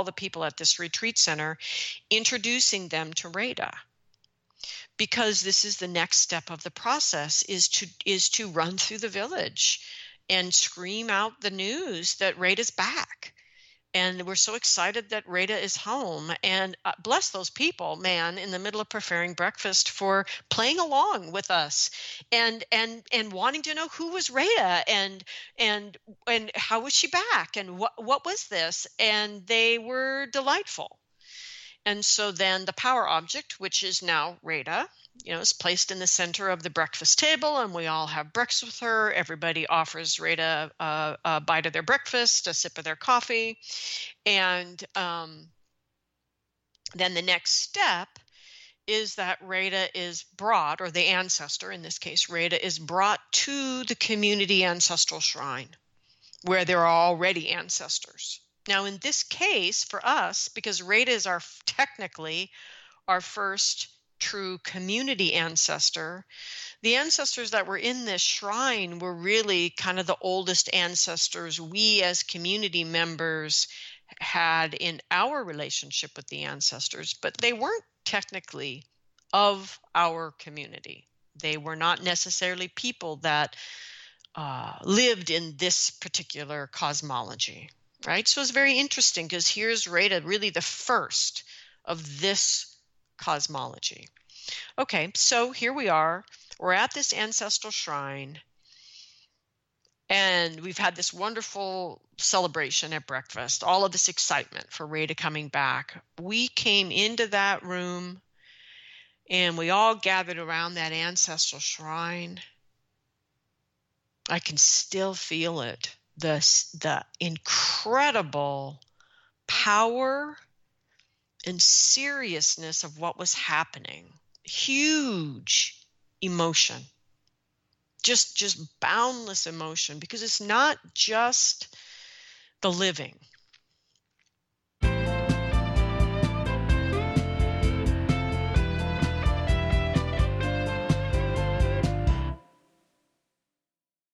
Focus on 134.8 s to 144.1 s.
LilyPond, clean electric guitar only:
\new Staff \with { instrumentName = "Clean electric guitar" } { \time 4/4 \key a \minor \tempo 4 = 128 <e' g'>8 <f' a'>4 <f' a'>8 <e' g'>8 <e' g'>8 <e' a'>8 <g' b'>8 | <c' e'>8 <d' f'>4 <d' f'>8 <c' e'>8 <c' e'>8 <c' f'>8 <f' a'>8 | <e' g'>8 <f' a'>4 <f' a'>8 <e' g'>8 <e' g'>8 <g' b'>8 <g' c''>8 | <d' f'>8 <f' a'>4 <e' g'>8 <f' a'>8 <e' g'>8 <d' f'>8 e'8 |
r1 | }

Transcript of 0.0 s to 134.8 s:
the people at this retreat center, introducing them to Rada. Because this is the next step of the process is to is to run through the village and scream out the news that Rada's back and we're so excited that Rada is home. And uh, bless those people, man, in the middle of preparing breakfast for playing along with us, and and and wanting to know who was Rada and and and how was she back and what what was this? And they were delightful. And so then the power object, which is now Rada, you know, is placed in the center of the breakfast table, and we all have breakfast with her. Everybody offers Rada a, a bite of their breakfast, a sip of their coffee, and um, then the next step is that Rada is brought, or the ancestor, in this case, Rada is brought to the community ancestral shrine where there are already ancestors. Now, in this case, for us, because Rada is our technically our first true community ancestor. The ancestors that were in this shrine were really kind of the oldest ancestors we as community members had in our relationship with the ancestors, but they weren't technically of our community. They were not necessarily people that uh, lived in this particular cosmology, right? So it's very interesting because here's Rada, really the first of this cosmology. Okay, so here we are. We're at this ancestral shrine, and we've had this wonderful celebration at breakfast, all of this excitement for Rada coming back. We came into that room and we all gathered around that ancestral shrine. I can still feel it the, the incredible power and seriousness of what was happening. Huge emotion. Just just boundless emotion because it's not just the living.